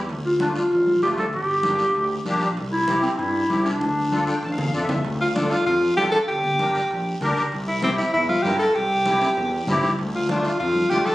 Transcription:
Already playing: E2
0.09 D2, high conga, high timbale, long guiro
0.25 F4, high conga
0.40 A3 D4 F4, high conga, high timbale, short guiro
0.56 F4, high timbale, short guiro
0.71 A1 F4, high timbale, long guiro
0.87 high conga
1.02 D2 A3 D4 F4 G4, high conga, high timbale, short guiro
1.17 A4, high conga, high timbale, short guiro
1.33 G1 G4, high timbale, long guiro
1.48 high conga
1.63 A#3 D4 G4, high conga, high timbale, short guiro
1.79 high timbale, short guiro
1.95 D2, high timbale
2.25 A#1 A#3 D4 G4, high conga, high timbale, short guiro
2.41 high timbale, short guiro
2.57 C2, high conga, high timbale, long guiro
2.72 E4, high conga
2.88 C4 E4 G4, high conga, high timbale, short guiro
3.03 C4, high timbale, short guiro
3.19 G2 E4, high timbale, long guiro
3.49 C2 C4 E4 G4, high conga, high timbale, short guiro
3.65 D4, high timbale, short guiro
3.81 D2, high conga, high timbale, long guiro
4.12 D4 F4 A4, high conga, high timbale, short guiro
4.27 G5, high timbale, short guiro
4.43 A1 A5, high timbale, long guiro
4.51 F5
4.58 low conga, high timbale
4.74 F2 D4 F4 A4 D5, short guiro
4.82 E5
4.89 low conga, low timbale, short guiro
5.05 D2, high conga, high timbale, long guiro
5.20 F4, high conga
5.35 D4 F4 A4, high conga, high timbale, short guiro
5.51 F4, high timbale, short guiro
5.66 F2 F4, high timbale, long guiro
5.97 A1 D4 F4 G4 A4, high conga, high timbale, short guiro
6.12 A4, high timbale, short guiro
6.28 G1 G4, high conga, high timbale
6.44 high conga, low conga
6.59 D4 G4 A#4, high conga, high timbale, short guiro
6.75 high timbale, short guiro
6.90 A#1, high timbale, long guiro
7.21 D2 D4 G4 A#4, high conga, low conga, high timbale, short guiro
7.37 high timbale, short guiro
7.51 C2, high conga, high timbale, long guiro
7.67 E4, high conga
7.82 C4 E4 G4, high conga, high timbale, short guiro
7.98 E4, high timbale, short guiro
8.13 E2 E4, high timbale, long guiro
8.29 F4, high conga
8.43 G2 C4 E4 G4 A#4, high conga, high timbale, low timbale, short guiro
8.59 A4, high timbale, short guiro
8.75 C2 G4, high conga, high timbale, long guiro
8.90 high conga
9.06 C4 E4 G4, high conga, high timbale, short guiro
9.22 high timbale, short guiro
9.37 E2, low timbale, long guiro
9.67 G2 C4 E4 G4, high conga, low conga, low timbale, short guiro
9.83 high conga, low timbale, short guiro
9.99 D2, high conga, high timbale, long guiro
10.14 F4, high conga
10.29 A3 D4 F4, high conga, high timbale, short guiro
10.44 F4, high timbale, short guiro
10.60 F2 F4, high timbale, long guiro
10.75 high conga
10.90 D2 A3 D4 F4 G4, high conga, high timbale, short guiro
11.05 A4, high conga, high timbale, short guiro

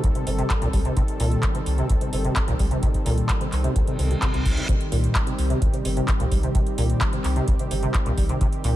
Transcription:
Already playing: D#3 G3 C4 A4
0.04 C2, kick, closed hi-hat
0.15 C3, closed hi-hat
0.27 G1 C3, open hi-hat
0.39 C3, closed hi-hat
0.50 C2, kick, clap, closed hi-hat
0.62 C2 A#2, closed hi-hat
0.73 C2 G3, kick, open hi-hat
0.85 C3, closed hi-hat
0.97 C3, kick, closed hi-hat
1.08 closed hi-hat
1.20 C2 A#2, open hi-hat
1.31 closed hi-hat
1.43 C4, kick, clap, closed hi-hat
1.55 C3, closed hi-hat
1.66 C2, open hi-hat
1.78 C3, closed hi-hat
1.89 C2, kick, closed hi-hat
2.01 C3, closed hi-hat
2.13 G1 C3, open hi-hat
2.25 C3, closed hi-hat
2.36 C2, kick, clap, closed hi-hat
2.48 C2 A#2, closed hi-hat
2.59 C2 G3, kick, open hi-hat
2.71 C3, closed hi-hat
2.83 C3, kick, closed hi-hat
2.94 kick, closed hi-hat
3.06 C2 A#2, open hi-hat
3.18 closed hi-hat
3.29 C4, kick, clap, closed hi-hat
3.41 C3, closed hi-hat
3.52 C2, clap, open hi-hat
3.64 C3, closed hi-hat
3.76 C2, kick, closed hi-hat, reverse cymbal
3.87 C3, closed hi-hat
3.99 C2 C3, open hi-hat
4.11 C3, closed hi-hat
4.22 C3, kick, clap, closed hi-hat
4.34 C2 C3, closed hi-hat
4.45 C2 G3, kick, open hi-hat
4.57 C2, closed hi-hat
4.69 C3 G4, kick, closed hi-hat
4.81 closed hi-hat
4.92 C2 A#2, open hi-hat
5.04 closed hi-hat
5.15 C4, kick, clap, closed hi-hat
5.27 C3, closed hi-hat
5.39 C2, open hi-hat
5.50 C3, closed hi-hat
5.62 C2, kick, closed hi-hat
5.73 C3, closed hi-hat
5.85 G1 C3, open hi-hat
5.97 C3, closed hi-hat
6.08 C2, kick, clap, closed hi-hat
6.20 C2 A#2, closed hi-hat
6.32 C2 G3, kick, open hi-hat
6.43 C3, closed hi-hat
6.55 C3, kick, closed hi-hat
6.66 closed hi-hat
6.78 C2 A#2, open hi-hat
6.90 closed hi-hat
7.01 C4, kick, clap, closed hi-hat
7.13 C3, closed hi-hat
7.24 C2, clap, open hi-hat
7.36 C3, closed hi-hat
7.48 C2, kick, closed hi-hat
7.59 C3, closed hi-hat
7.71 G1 C3, open hi-hat
7.83 C3, closed hi-hat
7.94 C2, kick, clap, closed hi-hat
8.06 C2 A#2, closed hi-hat
8.18 C2 G3, kick, open hi-hat
8.29 C3, closed hi-hat
8.41 C3, kick, closed hi-hat
8.53 closed hi-hat
8.64 C2 A#2, open hi-hat

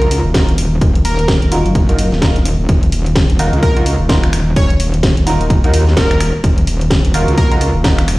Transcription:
Already playing: C#2
0.02 D#4 F4 F#4 A#4, closed hi-hat
0.11 open hi-hat
0.25 D#1
0.34 D#4 F4 F#4 A#4, kick, snare, closed hi-hat
0.49 closed hi-hat
0.58 D#1, open hi-hat
0.81 D#1, kick, closed hi-hat
0.95 closed hi-hat
1.05 D#1 A#4, open hi-hat
1.19 closed hi-hat
1.28 kick, snare, closed hi-hat
1.42 D#1, closed hi-hat
1.52 D#4 F4 F#4 A#4, open hi-hat
1.66 F#1, closed hi-hat
1.75 kick, closed hi-hat
1.89 D#4 F4 F#4 A#4, closed hi-hat
1.99 open hi-hat
2.12 D#1, snare
2.22 D#4 F4 F#4 A#4, kick, snare, closed hi-hat
2.36 D#1, closed hi-hat
2.45 open hi-hat
2.59 D#1
2.69 D#1, kick, closed hi-hat
2.83 closed hi-hat
2.92 D#1, open hi-hat
3.06 closed hi-hat
3.15 kick, snare, closed hi-hat
3.30 D#1, closed hi-hat
3.39 D#4 F4 F#4 A#4, open hi-hat
3.53 C#2, closed hi-hat
3.63 A#4, kick, closed hi-hat
3.77 D#4 F4 F#4 A#4, closed hi-hat
3.86 open hi-hat
4.00 D#1
4.09 D#4 F4 F#4 A#4, kick, snare, closed hi-hat
4.23 finger snap, closed hi-hat
4.33 D#1, finger snap, open hi-hat
4.56 D#1 C#5, kick, closed hi-hat
4.70 closed hi-hat
4.80 D#1, open hi-hat
4.94 closed hi-hat
5.03 kick, snare, closed hi-hat
5.17 D#1, closed hi-hat
5.27 D#4 F4 F#4 A#4, open hi-hat
5.41 D#1, closed hi-hat
5.50 kick, closed hi-hat
5.64 D#2 D#4 F4 F#4 A#4, closed hi-hat
5.74 open hi-hat
5.87 snare
5.97 D#1 D#4 F4 F#4 A#4, kick, snare, closed hi-hat
6.11 finger snap, closed hi-hat
6.20 finger snap, open hi-hat
6.44 D#1, kick, closed hi-hat
6.58 closed hi-hat
6.67 D#1, open hi-hat
6.81 closed hi-hat
6.90 kick, snare, closed hi-hat
7.05 D#1, closed hi-hat
7.14 D#4 F4 F#4 A#4, open hi-hat
7.28 C#2, closed hi-hat
7.38 A#4, kick, closed hi-hat
7.52 D#4 F4 F#4 A#4, closed hi-hat
7.61 open hi-hat
7.75 D#1
7.84 D#4 F4 F#4 A#4, kick, snare, closed hi-hat
7.98 finger snap, closed hi-hat
8.08 D#1, finger snap, open hi-hat

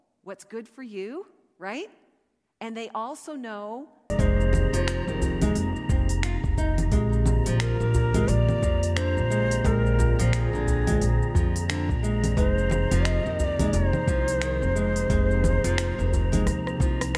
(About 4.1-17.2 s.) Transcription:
Already playing: C3 F3 A#3 C4 D#4 G4 G#4 D5 A#5
4.18 F1 C3 F3 G#3 A#3 D#4 C5, kick, open hi-hat, djembe slap, cabasa
4.40 djembe tone, cabasa
4.53 djembe slap, djembe bass, low conga, cabasa
4.73 F1 F3, open hi-hat, cabasa
4.88 finger snap, open hi-hat, cabasa
5.07 F1 D#3, cabasa
5.22 djembe bass, cabasa
5.41 C3 F3 G#3 A#3 D#4, open hi-hat, low conga, djembe bass, cabasa
5.55 F1, open hi-hat, cabasa
5.76 djembe tone, cabasa
5.88 F1 C3 F3 A#3 C4 D#4, kick, djembe tone, cabasa
6.09 open hi-hat, cabasa
6.23 F4, finger snap, open hi-hat, cabasa
6.44 F1, kick, cabasa
6.58 D#4, kick, cabasa
6.78 open hi-hat, low conga, cabasa
6.90 A#1 D3 G#3 A#3 C4 F4 G4 C5 D5, kick, open hi-hat, djembe slap, cabasa
6.94 F4
7.13 cabasa
7.26 djembe slap, low conga, cabasa
7.46 A#1 F3, open hi-hat, cabasa
7.60 A#4, finger snap, open hi-hat, cabasa
7.80 A#1 D3, cabasa
7.94 djembe bass, cabasa
8.13 D3 G#3 C4 F4 G4, open hi-hat, djembe bass, low conga, cabasa
8.27 A#1 D5, open hi-hat, djembe tone, cabasa
8.49 low conga, cabasa
8.62 F2 F3, kick, djembe tone, cabasa
8.83 open hi-hat, cabasa
8.96 D3 C5, finger snap, open hi-hat, cabasa
9.16 A#1, djembe tone, cabasa
9.30 G#3, cabasa
9.51 open hi-hat, cabasa
9.63 A#1 D3 G#3 C4 A#4 G5, kick, open hi-hat, djembe slap, cabasa
9.67 F4
9.85 djembe tone, cabasa
9.99 djembe slap, djembe bass, cabasa
10.19 A#1 F3, open hi-hat, cabasa
10.33 G#4, finger snap, open hi-hat, cabasa
10.53 A#1 D3, cabasa
10.67 djembe bass, cabasa
10.86 D3 G#3 C4 G5, open hi-hat, low conga, djembe bass, cabasa
10.90 F4
11.01 A#1, open hi-hat, cabasa
11.21 djembe tone, cabasa
11.35 F2 F3, kick, djembe tone, cabasa
11.56 open hi-hat, cabasa
11.69 D3, finger snap, open hi-hat, cabasa
11.89 A#1, kick, cabasa
12.03 G#3, cabasa
12.24 open hi-hat, low conga, cabasa
12.36 F1 C3 F3 G#3 A#3 C4 D#4 G4 G#4 C5, kick, open hi-hat, djembe slap, cabasa
12.58 cabasa
12.70 djembe slap, low conga, cabasa
12.91 F1 F3, open hi-hat, cabasa
13.05 D#5, finger snap, open hi-hat, cabasa
13.26 F1 D#3, cabasa
13.39 D#5, djembe bass, cabasa
13.44 D5
13.57 C3 F3 G#3 A#3, open hi-hat, djembe bass, low conga, cabasa
13.61 D#4
13.73 F1 C5, open hi-hat, djembe tone, cabasa
13.93 low conga, cabasa
14.07 C2 F3, kick, djembe tone, cabasa
14.28 open hi-hat, cabasa
14.42 D#3, finger snap, open hi-hat, cabasa
14.62 F1, djembe tone, cabasa
14.75 G#3, cabasa
14.96 open hi-hat, cabasa
15.08 F1 C3 F3 G#3 A#3, kick, open hi-hat, djembe slap, cabasa
15.12 D#4
15.30 djembe tone, cabasa
15.44 djembe slap, low conga, djembe bass, cabasa
15.64 F1 F3, open hi-hat, cabasa
15.78 finger snap, open hi-hat, cabasa
15.98 F1 D#3, cabasa
16.13 djembe bass, cabasa
16.32 C3 F3 G#3 A#3 D#4, open hi-hat, low conga, djembe bass, cabasa
16.46 D#2, cross-stick, open hi-hat, cabasa
16.67 cross-stick, djembe tone, cabasa
16.78 C2 C3 F3 A#3, kick, djembe tone, cabasa
16.82 D#4
17.01 cross-stick, open hi-hat, djembe tone, cabasa

